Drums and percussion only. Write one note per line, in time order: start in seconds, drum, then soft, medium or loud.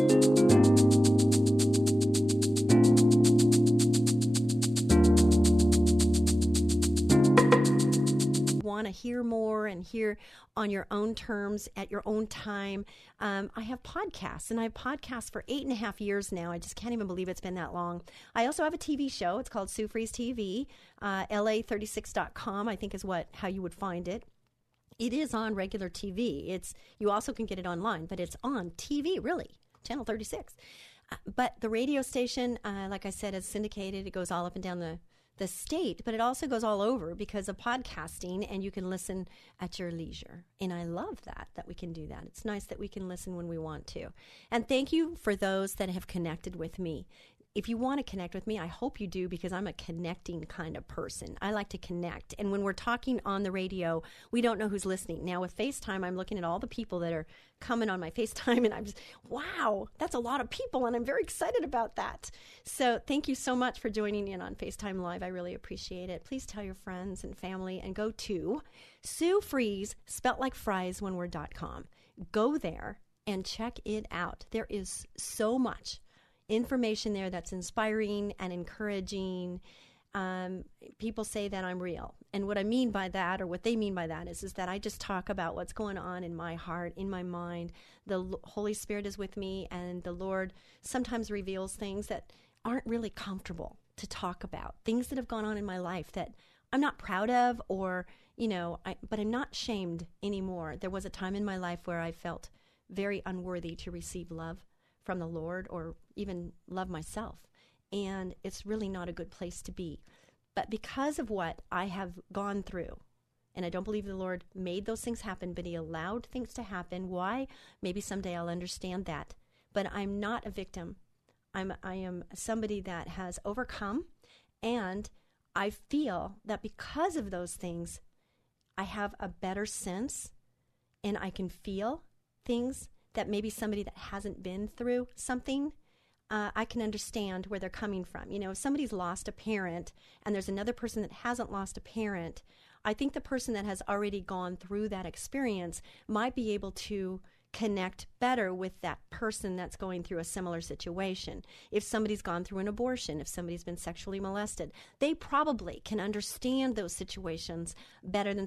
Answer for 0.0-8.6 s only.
0.09 shaker soft
0.22 shaker medium
0.36 shaker medium
0.50 shaker medium
0.64 shaker soft
0.77 shaker medium
0.91 shaker medium
1.05 shaker medium
1.19 shaker soft
1.32 shaker medium
1.47 shaker soft
1.60 shaker medium
1.74 shaker soft
1.87 shaker medium
2.01 shaker soft
2.15 shaker medium
2.29 shaker soft
2.42 shaker medium
2.57 shaker medium
2.70 shaker medium
2.84 shaker soft
2.97 shaker medium
3.11 shaker soft
3.25 shaker medium
3.39 shaker soft
3.53 shaker medium
3.67 shaker soft
3.80 shaker medium
3.94 shaker soft
4.07 shaker medium
4.22 shaker soft
4.35 shaker medium
4.49 shaker soft
4.63 shaker medium
4.77 shaker medium
4.90 shaker medium
5.04 shaker soft
5.18 shaker medium
5.32 shaker soft
5.45 shaker medium
5.59 shaker soft
5.73 shaker medium
5.87 shaker soft
6.00 shaker medium
6.14 shaker soft
6.27 shaker medium
6.42 shaker soft
6.55 shaker medium
6.70 shaker soft
6.83 shaker medium
6.97 shaker medium
7.10 shaker medium
7.24 shaker soft
7.38 cross-stick medium
7.38 shaker medium
7.52 cross-stick medium
7.52 shaker medium
7.65 shaker medium
7.80 shaker soft
7.93 shaker medium
8.07 shaker soft
8.20 shaker medium
8.34 shaker medium
8.47 shaker medium